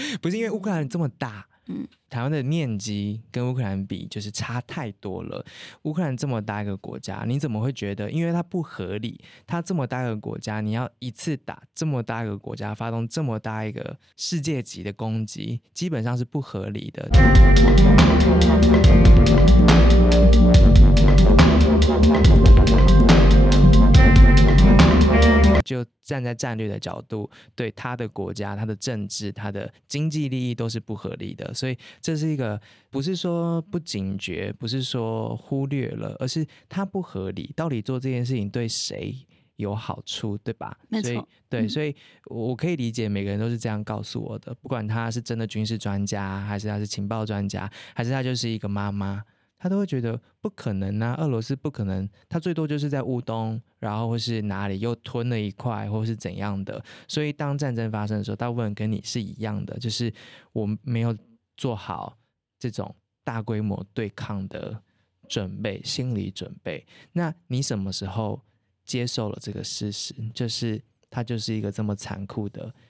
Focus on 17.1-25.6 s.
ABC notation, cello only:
X:1
M:4/4
L:1/16
Q:"Swing 16ths" 1/4=141
K:Gm
V:1 name="Cello" clef=bass
C3 z3 G,3 z F,3 z3 | F,4 z12 | z16 | z16 |
C3 z3 G,3 z2 B,3 G, G, |]